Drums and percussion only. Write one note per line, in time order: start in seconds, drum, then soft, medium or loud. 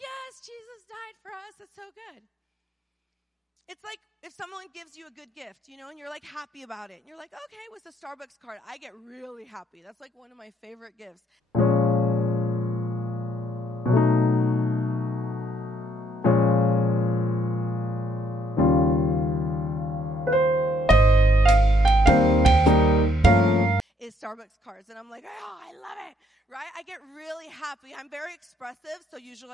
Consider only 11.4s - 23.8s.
20.90 kick soft
20.90 ride soft
21.48 hi-hat pedal soft
21.48 ride medium
21.87 ride soft
22.07 kick soft
22.07 ride medium
22.46 kick medium
22.46 ride medium
22.65 hi-hat pedal soft
23.24 kick soft
23.24 ride soft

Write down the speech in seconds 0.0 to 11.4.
yes, Jesus died for us. That's so good. It's like if someone gives you a good gift, you know, and you're like happy about it. And you're like, okay, with a Starbucks card, I get really happy. That's like one of my favorite gifts